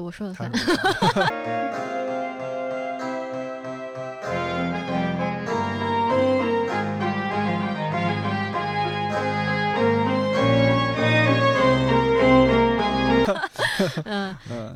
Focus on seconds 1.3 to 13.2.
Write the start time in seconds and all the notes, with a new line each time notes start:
Already playing: A#2 C#4 D#4 F4 C#5 F5 G5
1.45 A#2 F5 G5
1.61 C#4
1.72 G#3 C4 F4 G#5
1.76 C3 C5 F5
2.08 C3 F5 G#5
2.39 C3 F5 G#5
2.71 C3 F5 G#5
2.99 C3 C4 E4 E5 G5
3.33 C3 E5 G5
3.64 C3 E5 G5
3.95 C3 E5 G5
4.22 G#3 C4 F4
4.26 F1 F2 F3 C4 F4 F5
4.58 C4
4.71 G#3 G#4 G#5
4.87 F1 F2 G3 C4 G4 G5
5.17 G#3 C4 G#4 G#5
5.46 G1 G2 A#3 E4 A#4 A#5
5.80 E4
6.09 G1 G2 C4 E4 C5 C6
6.39 A#3 E4 A#4 A#5
6.68 G#1 G#2 G#3 C4 F4 G#4 G#5
7.00 G3 F4 G4 G5
7.31 G#1 G#2 G#3 F4 G#4 G#5
7.46 F3 F4 F5
7.61 G3 F4 G4 G5
7.76 D#3 D#4 D#5
7.92 G#1 G#2 F3 F4 F5
8.07 G#3 G#4 G#5
8.23 G3 F4 G4 G5
8.53 G#1 G#2 G#3 F4 G#4 G#5
8.85 F4
9.10 G#3 C4 D#4
9.14 G#1 G#2 G#3 C4 G#4 G#5
9.46 C4
9.75 G#1 G#2 A#3 C4 A#4 A#5
10.05 C4 C5 C6
10.33 A#1 A#2 G3 C#4 G4 C#5 C#6
10.68 G3
10.96 A#1 A#2 G3 D#4 D#5 D#6
11.27 G3 C#4 C#5 C#6
11.54 C2 G#3 C4 D#4 C5
11.58 C3 G#3 C6
11.87 G#3 A#3 A#4 A#5
12.18 C2 C3 G#3 C4 C5 C6
12.48 G#3 A#3 A#4 A#5
12.78 C2 C3 G#3 G#4 G#5
13.08 G#3 A#3 A#4 A#5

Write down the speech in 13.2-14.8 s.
嗯，嗯。